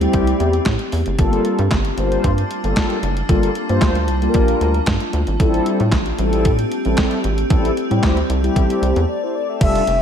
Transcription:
Already playing: A3 C4 G4
0.01 G3 C4 E4 G4, closed hi-hat
0.13 C2, kick, closed hi-hat
0.27 closed hi-hat
0.40 E2, closed hi-hat
0.53 closed hi-hat
0.65 A2, kick, snare, clap, closed hi-hat
0.79 closed hi-hat
0.92 E2, open hi-hat
1.06 F#1, closed hi-hat
1.18 G1 G3 A#3 D4 F4 A4 A5, kick, closed hi-hat
1.33 closed hi-hat
1.45 closed hi-hat
1.59 G2, closed hi-hat
1.71 G1, kick, snare, clap, closed hi-hat
1.85 closed hi-hat
1.97 G1 G3 A#3 F4 C5, closed hi-hat
2.12 closed hi-hat
2.24 G2, kick, closed hi-hat
2.38 closed hi-hat
2.51 closed hi-hat
2.64 G1 G3 A#3 F4 A4, closed hi-hat
2.76 kick, snare, clap, closed hi-hat
2.90 closed hi-hat
3.03 F#1, closed hi-hat
3.17 closed hi-hat
3.29 G1 G3 A#3 F4 A4, kick, closed hi-hat
3.43 closed hi-hat
3.55 closed hi-hat
3.69 G2 G3 A#3 F4 C5, closed hi-hat
3.81 D2, kick, snare, clap, closed hi-hat
3.95 closed hi-hat
4.08 C2, closed hi-hat
4.22 G3 A#3 F4 A4, closed hi-hat
4.29 A#4
4.34 A#1, kick, closed hi-hat
4.48 closed hi-hat
4.61 D2, closed hi-hat
4.74 closed hi-hat
4.86 G2, kick, snare, clap, closed hi-hat
5.00 closed hi-hat
5.13 D2, closed hi-hat
5.27 G#1, closed hi-hat
5.40 A1 G3 A3 C4 E4 G4 A4, kick, closed hi-hat
5.54 closed hi-hat
5.66 closed hi-hat
5.80 A2, closed hi-hat
5.92 A1, kick, snare, clap, closed hi-hat
6.06 closed hi-hat
6.18 A1 G3 C4 E4 A4, closed hi-hat
6.33 closed hi-hat
6.45 A2, kick, closed hi-hat
6.59 closed hi-hat
6.72 closed hi-hat
6.85 A1 G3 C4 E4 A4, closed hi-hat
6.97 kick, snare, clap, closed hi-hat
7.11 closed hi-hat
7.24 G#1, closed hi-hat
7.38 closed hi-hat
7.49 A1 G3 C4 E4 A4, kick, closed hi-hat
7.65 closed hi-hat
7.77 closed hi-hat
7.90 A2 G3 C4 E4 G4, closed hi-hat
8.03 D2, kick, snare, clap, closed hi-hat
8.17 closed hi-hat
8.29 C2, closed hi-hat
8.43 G3 C4 E4 G4, closed hi-hat
8.56 A1, kick, closed hi-hat
8.70 closed hi-hat
8.82 C2, closed hi-hat
8.96 E2, closed hi-hat
9.09 D5
9.23 E4 C5
9.35 D5
9.49 G4 E5
9.61 F1 G3 D4 F4 A4 E5, kick, closed hi-hat, crash
9.75 closed hi-hat
9.87 F1, closed hi-hat

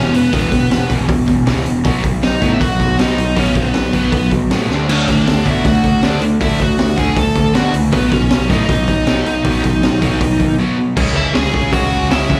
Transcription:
Already playing: E1 E2 B2 E3 C#4 C#5
0.13 E1 E2 B2 B3 B4, open hi-hat
0.32 E1 E2 B2 E3, kick, open hi-hat
0.52 E1 E2 B2, kick, open hi-hat
0.70 E1 E2 B2, snare, open hi-hat
0.89 E1 E2 B2 E3, kick, open hi-hat
1.08 E1 E2 B2, kick, open hi-hat
1.26 E1 E2 B2, kick, open hi-hat
1.46 C#2 E2 B2 E3, snare, open hi-hat
1.65 E1 E2 B2, open hi-hat
1.84 B1 B2 F#3 B3, kick, open hi-hat
2.03 B1 B2 F#3, kick, open hi-hat
2.22 B1 B2 F#3 D#4 D#5, snare, open hi-hat
2.41 A2 B2 F#3 B3, kick, open hi-hat
2.54 E5
2.60 B1 B2 F#3 F#4 F#5, kick, open hi-hat
2.79 B1 B2 F#3, kick, open hi-hat
2.98 B1 B2 F#3 B3 D#4 D#5, snare, open hi-hat
3.17 B1 B2 F#3, open hi-hat
3.35 B1 B2 F#3 B3 C#4 C#5, kick, open hi-hat
3.55 B1 B2 F#3 B3 B4, kick, open hi-hat
3.74 B1 B2 F#3, snare, open hi-hat
3.93 B1 B2 F#3 B3 B4, kick, open hi-hat
4.12 B1 B2 F#3, kick, open hi-hat
4.30 B1 B2 F#3, kick, open hi-hat
4.50 A2 B2 F#3 B3, snare, open hi-hat
4.69 D2 D3 A3 D4, snare
4.88 D2 D3 A3 C#4 D4 C#5, crash
5.08 D2 D3 A3 D4 D5, kick, open hi-hat
5.27 D2 D3 A3, snare, open hi-hat
5.46 B2 D3 A3 D4 E4 E5, kick, open hi-hat
5.65 D2 D3 A3 F#4 F#5, kick, open hi-hat
5.84 D2 D3 A3, kick, open hi-hat
6.02 D2 D3 A3 D4 D5, snare, open hi-hat
6.21 D2 D3 A3, open hi-hat
6.40 D2 D3 A3 D4 E4 E5, kick, open hi-hat
6.59 D2 D3 A3 F#4 F#5, kick, open hi-hat
6.78 D2 D3 A3, snare, open hi-hat
6.97 D2 D3 A3 D4 G#4 G#5, kick, open hi-hat
7.16 D2 D3 A3 A4 A5, kick, open hi-hat
7.35 D2 D3 A3, kick, open hi-hat
7.54 B2 D3 A3 D4 F#4 F#5, snare, open hi-hat
7.73 C#2 D3 A3, open hi-hat
7.91 B1 B2 F#3 B3 B4, kick, open hi-hat
8.10 B1 B2 F#3 C#4 C#5, kick, open hi-hat
8.29 B1 B2 F#3, snare, open hi-hat
8.48 A2 B2 F#3 B3 D#4 D#5, kick, open hi-hat
8.68 B1 B2 F#3 D#4 D#5, kick, open hi-hat
8.88 B1 B2 F#3, kick, open hi-hat
9.06 B1 B2 F#3 B3, snare, open hi-hat
9.25 B1 B2 F#3, open hi-hat
9.44 B1 B2 F#3 B3, kick, open hi-hat
9.63 B1 B2 F#3, kick, open hi-hat
9.82 B1 B2 F#3, snare, open hi-hat
10.01 B1 B2 F#3 B3, kick, open hi-hat
10.20 B1 B2 F#3, kick, open hi-hat
10.39 D#2 B2 F#3, kick, open hi-hat
10.58 B2 F#3 B3
10.78 B2 F#3
10.96 C#2 C#3 G#3 C#4, kick, crash
11.15 C#2 E4 E5
11.33 C#2 C#3 G#3 C#4 G#4 G#5, snare, open hi-hat
11.53 C#2 C#3 G#3 C#4, kick
11.71 C#2 C#3 G#3 C#4 F#4 F#5, kick, open hi-hat
11.91 C#2
12.10 C#2 C#3 G#3 C#4 E4 E5, snare, open hi-hat
12.28 F2 C#3 G#3 C#4, kick

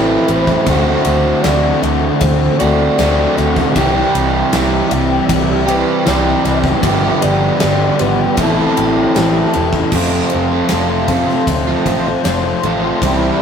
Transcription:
Already playing: A1 A2 E3 A3 C4 E4 G4 B4
0.26 A1 E3 C4 E4 C5, ride
0.31 A3
0.47 kick, snare
0.65 D2 D3 E3 A3 C4 F#4 C5, kick, ride
1.05 D2 A3, ride
1.41 D2 D3 E3 A3 D5, snare, ride
1.46 C4 F#4
1.82 D2 A3 C4 F#4 E5, ride
2.20 D2 C4 C5, kick, ride
2.58 D2 C4 F#4 D5, ride
2.62 D3 A3
2.98 D2 D3 A3 C4 F#4, snare, ride
3.36 D2 E3 C4 F#4 E5, snare, ride
3.41 A3
3.56 kick, snare
3.74 C2 C3 E3 G3 G4 E5 B5, kick, ride
3.78 C4 G4
4.13 C2 E5, ride
4.52 C2 E3 G3 C4 G4, snare, ride
4.89 C2 G3 C4 G4 G5, ride
5.28 C2 E4 G5, kick, ride
5.66 E3 G3 C4 G4 B4, ride
5.70 C3
6.05 C2 C3 E3 G3 C4 E4 G4 D5, snare, ride
6.44 C2 E3 G3 C4 G4 E5, snare, ride
6.64 kick, snare
6.82 G1 G2 D3 F3 G3 B3 F4 G4 D5 E5 G5, kick, ride
7.22 G1 B3 D5, ride
7.59 F3 G3 B3 G4, snare, ride
7.64 G1
7.98 G#1 F3 G3 B3 G4 B4, ride
8.37 A1 A2 E3 C4 E4 G4 A4 C5 E5, kick, ride
8.41 A5 B5
8.76 A1 G4, ride
9.15 A1 E3 C4 E4, snare, ride
9.19 A4
9.53 E1 E3 C4 E4 A4, ride
9.72 kick, snare
9.92 F1 F2 C3 F3 A3 C4 F4 C5 A5 C6, kick, crash
10.30 F3 A3 C4, ride
10.34 F1 F4
10.51 F3 A3 C4 F4
10.69 F1 F2 C3 F3 A3 C4 E5, snare, ride
10.73 F4
10.89 F3 A3 C4 F4
11.08 F3 A3 A4 F5, muted overdriven electric guitar stroke, kick, ride
11.12 C4 F4
11.27 F3 A3 C4 F4, muted overdriven electric guitar stroke, snare
11.45 D2 C4 E5, kick, ride
11.67 F3 A3 C4 F4
11.84 A1 F3 A3 C4 F4, kick, ride
12.08 muted overdriven electric guitar stroke
12.23 F1 F2 C3 F3 A3 C4 F4 C5, snare, ride
12.43 F3 A3 C4 F4
12.62 A1 F3 A3 C4 F4, ride
12.82 F3 A3 C4 F4
13.01 C2 C3 E3 G3 C4 G4 B5, kick, ride
13.06 E4

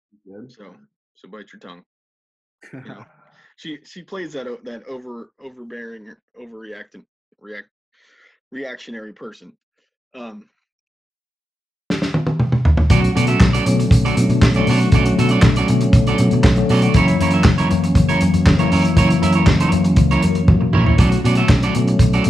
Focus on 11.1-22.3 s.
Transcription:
11.90 snare
12.02 snare
12.14 high tom
12.27 high tom
12.40 mid tom
12.52 mid tom
12.65 floor tom
12.77 floor tom
12.90 B1 D3 F#3 A3 C#4 F#4 A4 D5, kick, closed hi-hat
13.02 muted clean electric guitar stroke, closed hi-hat
13.14 B2 D3 F#3 A3 C#4 F#4 A4 D5, closed hi-hat
13.27 F#4 A4 E5, closed hi-hat
13.40 B1, muted clean electric guitar stroke, kick, snare, clap
13.53 F#4 A4 D5, closed hi-hat
13.66 B2 D3 F#3 A3 C#4, muted clean electric guitar stroke, closed hi-hat
13.80 muted clean electric guitar stroke, closed hi-hat
13.91 B1, muted clean electric guitar stroke, kick, closed hi-hat
14.05 F#4 A4 D5, closed hi-hat
14.17 B2 D3 F#3 A3 D4, muted clean electric guitar stroke, closed hi-hat
14.29 B2, muted clean electric guitar stroke, closed hi-hat
14.42 B1, muted clean electric guitar stroke, kick, snare, clap
14.54 D3 F#3 A3 C#4 F#4 A4 D5, closed hi-hat
14.67 B2 F#4 A4 D5, open hi-hat
14.80 muted clean electric guitar stroke, closed hi-hat
14.92 B1 D3 F#3 A3 C#4 F#4 A4 D5, kick, closed hi-hat
15.06 muted clean electric guitar stroke, closed hi-hat
15.18 B2 D3 F#3 A3 C#4 F#4 A4 E5, closed hi-hat
15.29 F#4 A4 D5, closed hi-hat
15.42 B1, kick, snare, clap
15.56 F#4 A4 D5, closed hi-hat
15.68 B2 D3 F#3 A3 C#4, muted clean electric guitar stroke, closed hi-hat
15.81 muted clean electric guitar stroke, closed hi-hat
15.93 B1, muted clean electric guitar stroke, kick, closed hi-hat
16.07 F#4 A4 D5, closed hi-hat
16.18 B2 D3 F#3 A3 C#4, muted clean electric guitar stroke, closed hi-hat
16.31 B2, muted clean electric guitar stroke, closed hi-hat
16.44 B1, muted clean electric guitar stroke, kick, snare, clap
16.56 D3 F#3 A3 C#4, muted clean electric guitar stroke, closed hi-hat
16.69 B2 F#4 A4 D5, open hi-hat
16.82 F#4 A4 D5, closed hi-hat
16.94 F#1 E3 F#3 A#3 C#4 E4 A#4 C#5, kick, closed hi-hat
17.08 muted clean electric guitar stroke, closed hi-hat
17.20 F#2 E3 F#3 A#3 C#4 E4 A#4 C#5, closed hi-hat
17.31 A#4 E5, closed hi-hat
17.35 E4
17.44 F#1, muted clean electric guitar stroke, kick, snare, clap
17.58 E4 A#4 C#5, closed hi-hat
17.70 F#2 E3 F#3 A#3 C#4, muted clean electric guitar stroke, closed hi-hat
17.84 muted clean electric guitar stroke, closed hi-hat
17.95 F#1, muted clean electric guitar stroke, kick, closed hi-hat
18.09 E4 A#4 C#5, closed hi-hat
18.21 F#2 E3 F#3 A#3 C#4, muted clean electric guitar stroke, closed hi-hat
18.34 F#2, muted clean electric guitar stroke, closed hi-hat
18.46 F#1, muted clean electric guitar stroke, kick, snare, clap
18.58 E3 F#3 A#3 C#4 E4 A#4 C#5, closed hi-hat
18.72 F#2 E4 A#4 C#5, open hi-hat
18.85 muted clean electric guitar stroke, closed hi-hat
18.96 F#1 E3 F#3 A#3 E4 A#4 C#5, kick, closed hi-hat
19.10 muted clean electric guitar stroke, closed hi-hat
19.21 F#2 E3 F#3 A#3 C#4 E4 A#4 E5, closed hi-hat
19.33 A#4 C#5, closed hi-hat
19.37 E4
19.47 F#1, muted clean electric guitar stroke, kick, snare, clap
19.60 E4 A#4 C#5, closed hi-hat
19.72 F#2 E3 F#3 A#3 C#4, muted clean electric guitar stroke, closed hi-hat
19.84 muted clean electric guitar stroke, closed hi-hat
19.96 C#2, muted clean electric guitar stroke, kick, closed hi-hat
20.11 E4 A#4 C#5, closed hi-hat
20.22 F#2 C#4 A#4, closed hi-hat
20.35 muted clean electric guitar stroke, closed hi-hat
20.48 F#2 A#3 F#4, muted clean electric guitar stroke, kick, high tom
20.61 muted clean electric guitar stroke, mid tom
20.73 A#1 E4 A#4 C#5, mid tom
20.86 E4 A#4 C#5, floor tom
20.98 B1 D3 F#3 A3 C#4 F#4 A4 D5, kick, closed hi-hat
21.12 muted clean electric guitar stroke, closed hi-hat
21.24 B2 D3 F#3 A3 C#4 F#4 A4 D5, closed hi-hat
21.35 F#4 A4 E5, closed hi-hat
21.49 B1, kick, snare, clap
21.62 F#4 A4 D5, snare, closed hi-hat
21.75 B2 D3 F#3 A3 C#4, muted clean electric guitar stroke, closed hi-hat
21.87 muted clean electric guitar stroke, closed hi-hat
21.99 B1, muted clean electric guitar stroke, kick, closed hi-hat
22.13 F#4 A4 D5, closed hi-hat
22.24 B2 D3, closed hi-hat

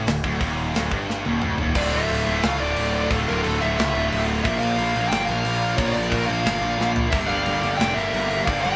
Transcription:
0.07 D1 D2, snare, open hi-hat
0.24 D1 D2, kick
0.40 D#1 D#2, kick, open hi-hat
0.74 D1 D2, snare, open hi-hat
0.91 G1 G2, kick
1.10 snare
1.25 D#1 D#2, high tom
1.42 D1 D2, mid tom
1.58 D#1 D#2, floor tom
1.75 D1 D2 A2 D3 A3 F4 D5, kick, crash
1.79 A3 F4
1.85 A3 F4
1.92 D1 A3 F4 E5, crash
2.01 A3 F4
2.09 D1 A3 F4, crash
2.16 A3 F4
2.24 D1 D3 A3 F4, crash
2.29 D2 A2 A3
2.33 F4
2.38 A3 F4
2.42 C#2 F5, snare, crash
2.48 A3 F4
2.55 A3 F4, crash
2.60 D1 A3 F4 D5
2.72 A3 F4
2.76 D1 A3 F4, crash
2.86 A3 F4
2.93 A3 F4, crash
3.01 A3 F4
3.10 D1 D2 A2 D3 A3 F4 A4, kick, crash
3.19 A3 F4
3.26 D1 A3 F4 A#4, crash
3.35 A3 F4
3.42 D1 A3 F4 A4, crash
3.50 A3 F4
3.59 D1 A2 D3 A3 F4 E5, crash
3.64 D2 A3 F4
3.74 A3 F4
3.79 C#2 A3 F4, snare, crash
3.89 A3 F4
3.95 D1 A3 F4, crash
4.04 A3 F4
4.12 D1 A3 F4, crash
4.20 A3 F4
4.27 A3 F4, crash
4.35 A3 F4
4.44 A#1 A#2 F3 A#3 D4 F4 A#4 E5, kick, crash
4.48 F4 A#4
4.52 F4 A#4
4.59 A#1 F4 A#4 F5
4.63 crash
4.68 F4 A#4
4.76 A#1 F4 A#4, crash
4.84 F4 A#4
4.92 A#1 A#3 F4 A#4, crash
4.98 A#2 F3 F4 A#4
5.07 F4 A#4 G5
5.11 G1, snare, crash
5.16 F4 A#4
5.23 F4 A#4 F5
5.28 A#1 F4 A#4, crash
5.38 F4 A#4
5.45 A#1 F4 A#4, crash
5.55 F4 A#4
5.62 F4 A#4, crash
5.70 F4 A#4
5.77 A#1 A#2 F3 A#3 D4 F4 A#4 C#5, kick, crash
5.81 F4 A#4
5.87 F4 A#4
5.93 A#1 F4 A#4 D5, crash
6.02 F4 A#4
6.08 A#1 F4 A#4, kick, crash
6.16 F4 A#4
6.24 F4 A#4 F5
6.29 A#1 A#2 F3 A#3 F4, crash
6.33 A#4
6.38 F4 A#4
6.46 G1 F4 A#4, snare, crash
6.54 F4 A#4
6.62 A#1 F4 A#4, crash
6.69 F4 A#4
6.76 A#1 F4 A#4
6.81 F4 A#4, snare
6.92 F4 A#4
6.96 F4 A#4, floor tom
7.06 F4 A#4
7.10 G1 G2 D3 D4 G4 E5, kick, splash, crash
7.15 G3 A#3 D4 G4
7.20 D4 G4
7.26 G1 D4 G4 D5 F5, crash
7.37 D4 G4
7.44 G1 D4 G4, crash
7.51 D4 G4
7.60 G1 G3 D4 G4, crash
7.65 G2 D3 D4
7.69 G4
7.75 F1 D4 G4 D5 G5
7.80 D4, snare, crash
7.84 G4
7.90 D4 G4
7.95 G1 D4 A#4 E5, crash
8.00 G4
8.06 D4 G4
8.13 G1 D4 G4, crash
8.22 D4 G4
8.30 D4 G4, crash
8.37 D4 G4
8.45 G1 G2 D4 G4 D5 F5, kick, crash
8.49 D3 G3 A#3 D4 G4
8.55 D4 G4
8.61 G1 D4 G4 D5 G5, crash
8.70 D4 G4

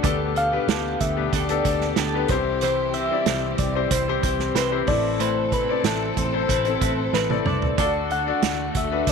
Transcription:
Already playing: A3
0.03 D2 B2 D3 B3 D4 G4 A4 D5, kick, closed hi-hat
0.35 D4 G4 A4 F5, closed hi-hat
0.52 B3 D4 G4 B4
0.68 D2 D3 B3 D4 G4 A4, snare, closed hi-hat
1.00 D2 E5, kick, closed hi-hat
1.17 B3 D4 G4 B4
1.33 D2 B3 D4 G4 A4 D5, kick, closed hi-hat
1.49 B3 D4 G4 A4, closed hi-hat
1.64 D2 D4 G4 A4, kick, closed hi-hat
1.81 snare
1.96 D2 D3 B3 D4 G4 A4, snare, closed hi-hat
2.14 B3 D4 G4 B4
2.28 C2 C3 E3 G3 C4 E4 G4 C5, kick, closed hi-hat
2.61 C3 E3 G3 C4 E4 C5, closed hi-hat
2.94 G3 C4 E4 C5 E5, closed hi-hat
3.11 C4 E4 G4 D5
3.26 C2 C3 E3 G3 C4 E4 C5, snare, closed hi-hat
3.58 C2 D5, kick, closed hi-hat
3.75 C4 E4 G4 C5
3.90 C2 G3 C4 E4 C5, kick, closed hi-hat
4.08 C4 E4 G4 C5
4.23 C2 G3 C4 E4 C5, kick, closed hi-hat
4.39 snare
4.55 C2 C3 E3 G3 C4 E4 B4 C5, snare, closed hi-hat
4.71 C4 E4 G4 C5
4.87 A1 A2 C3 A3 C4 E4 A4 B4 D5, kick, open hi-hat
5.20 A2 E3 A3 C4 E4 B4 C5, closed hi-hat
5.52 A3 C4 E4 B4, kick, closed hi-hat
5.69 C4 E4 A4 D5
5.84 A1 A2 E3 A3 C4 E4 A4 B4, snare, closed hi-hat
6.17 A1 C5, kick, closed hi-hat
6.33 C4 E4 A4 C5
6.48 A1 A3 C4 E4 B4, kick, closed hi-hat
6.65 C4 E4 A4, closed hi-hat
6.81 A1 A3 C4 E4 B4, kick, closed hi-hat
7.13 A1 A2 E3 A3 C4 E4 B4, snare
7.29 C4 E4 A4 D5, high tom
7.45 C2 A3 C4 E4 B4 D5, mid tom
7.62 floor tom
7.77 D2 D3 A3 D4 F4 F#4 A4 D5, kick, closed hi-hat
7.85 F#4
8.10 D4 F#4 A4 F#5, closed hi-hat
8.27 D4 F#4 A4 D5
8.42 D2 D3 A3 D4 F#4 A4, snare, closed hi-hat
8.75 D2 E5, kick, closed hi-hat
8.91 D4 F#4 A4 B4
9.07 D2 A3 D4, kick, closed hi-hat

